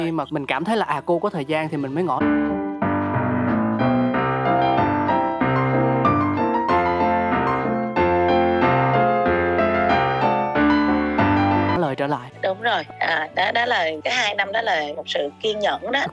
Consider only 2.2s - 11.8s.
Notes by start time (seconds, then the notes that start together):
Already playing: D2 D3 D5 G5 B5
2.49 G3 D4 G4
2.82 G1 G2
3.14 B1 B2
3.47 A1 A2
3.79 B1 B2 C5 E5 G5
4.14 C2 C3
4.45 G3 C4 E4 F5
4.62 G5
4.78 G1 G2 A5
5.08 G3 C4 E4 E5 G5 A#5
5.41 C2 C3
5.56 C6
5.73 A#3 C4 E4
6.05 G1 G2 D6
6.21 C6
6.37 A#3 C4 E4 A5
6.54 A#5
6.68 F2 F3 F5 A5 C6
6.86 B5
7.00 A3 C4 F4 A5
7.31 C2 C3
7.47 C6
7.65 A3 C4 F4
7.96 F2 F3 C5 F5 A5
8.28 A3 C4 F4 G5
8.61 C2 C3 C5 F5 A5
8.93 A3 C4 F4 G#4 C5 F5
9.25 F2 F3
9.58 G#3 C4 F4 E5
9.74 F5
9.89 C2 C3 G5
10.21 G#3 C4 F4 D5 F#5 A5
10.55 D2 D3
10.70 B5
10.88 A3 C4 F#4
11.18 G1 G2 A5
11.37 G5
11.51 F3 B3 G4 A5
11.69 B5